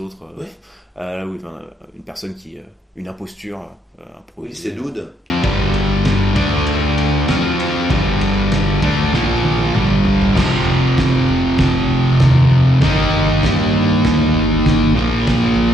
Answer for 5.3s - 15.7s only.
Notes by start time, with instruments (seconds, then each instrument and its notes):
Already playing: fingered electric bass F2, distorted electric guitar F3 C4 F4
5.43 fingered electric bass G1, distorted electric guitar G2 D3 G3, kick, ride
5.74 ride
6.05 snare, ride
6.35 fingered electric bass D2, distorted electric guitar D3 A3 D4, kick, ride
6.66 ride
6.98 ride
7.28 fingered electric bass F2, distorted electric guitar F3 C4 F4, snare, ride
7.60 ride
7.90 fingered electric bass G1, distorted electric guitar G2 D3 G3, kick, ride
8.21 ride
8.52 snare, ride
8.82 fingered electric bass D2, distorted electric guitar D3 A3 D4, kick, ride
9.12 fingered electric bass A#1, distorted electric guitar A#2 F3 A#3, snare
9.44 high tom
9.59 high tom
9.74 fingered electric bass G1, distorted electric guitar G2 D3 G3, mid tom
10.05 floor tom
10.22 floor tom
10.34 fingered electric bass F1, distorted electric guitar F2 C3 F3, kick, snare, crash
10.66 fingered electric bass F1
10.98 fingered electric bass F1, kick, snare, crash
11.28 fingered electric bass F1
11.58 fingered electric bass F1, kick, snare, crash
11.90 fingered electric bass F1
12.20 fingered electric bass D#2, kick, snare, crash
12.50 fingered electric bass F2
12.81 fingered electric bass G1, distorted electric guitar D#3 A#3 D#4, kick, snare, crash
13.11 fingered electric bass G1
13.43 fingered electric bass G2, kick, snare, crash
14.05 fingered electric bass D2, kick, snare, crash
14.34 fingered electric bass G1
14.66 fingered electric bass G1, kick, snare, crash
14.95 fingered electric bass A#1, distorted electric guitar A#2 F3 A#3
15.27 fingered electric bass A#1, kick, snare, crash
15.55 fingered electric bass A#1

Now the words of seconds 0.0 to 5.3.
autres. euh, Oui. euh, euh, une personne qui. euh, une imposture euh, Oui, c'est Doud,